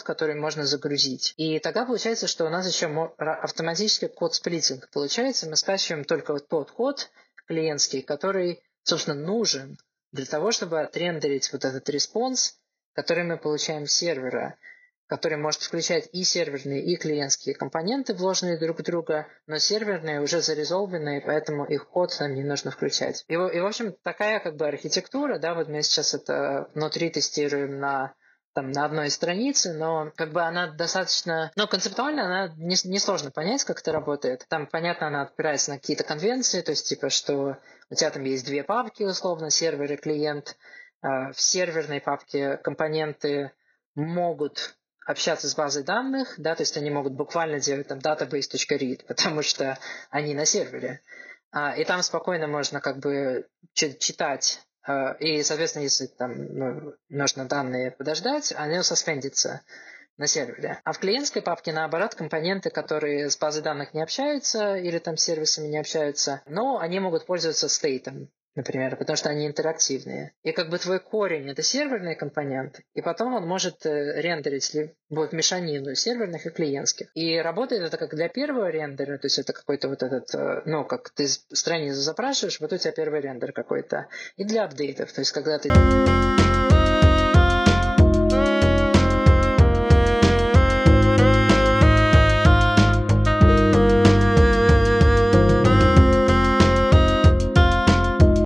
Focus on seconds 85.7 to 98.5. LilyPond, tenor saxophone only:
\new Staff \with { instrumentName = "Tenor saxophone" } { \time 4/4 \key f \dorian \tempo 4 = 94 c'8 c'4 ees'4 f'4 r8 | des'4 c'4 bes4. c'8~ | c'8 c'4 ees'4 f'8. r8 ees'16~ | ees'8 bes2. c'8~ |
c'8 c'4 ees'8 r8 f'4 r8 | }